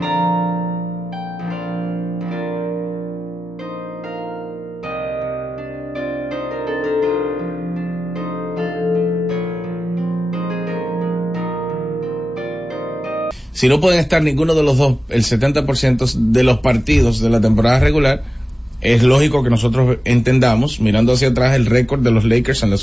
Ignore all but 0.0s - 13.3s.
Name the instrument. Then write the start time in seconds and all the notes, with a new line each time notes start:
harp
Already playing: A#1 F3 C4 F4 C5 C6
0.00 D4 D5 F5 A#5
1.12 G5
1.39 A#1 F3
1.45 C4 D4
1.50 C5 D5 F5
2.21 A#1 F3
2.26 C4 D4
2.31 F4 A#4 D5
3.59 D#4 C5
4.04 A#4 F5
4.83 C2 G4 D#5
5.21 C3
5.58 D4
5.95 C4 F4 D5
6.31 D4 D#4 C5
6.51 D4 A#4
6.67 C4 A4
6.84 D4 A#4
7.02 C2 F4 C5
7.39 F3
7.76 D4
8.15 A3 D#4 C5
8.56 F3 A4 F5
8.95 A3
9.29 A#1 F4 C#5
9.64 F3
9.97 C4
10.33 G#3 D#4 C5
10.50 C4 G#4
10.67 F3 C#4 A#4
11.01 G#3
11.34 A#1 D#4 A#4
11.70 D#3
12.02 C4
12.36 G3 F4 D5
12.70 D#3 D#4 C5
13.04 G3 G4 D#5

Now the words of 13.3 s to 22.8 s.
Si no pueden estar ninguno de los dos el 70% de los partidos de la temporada regular, es lógico que nosotros entendamos, mirando hacia atrás, el récord de los Lakers en las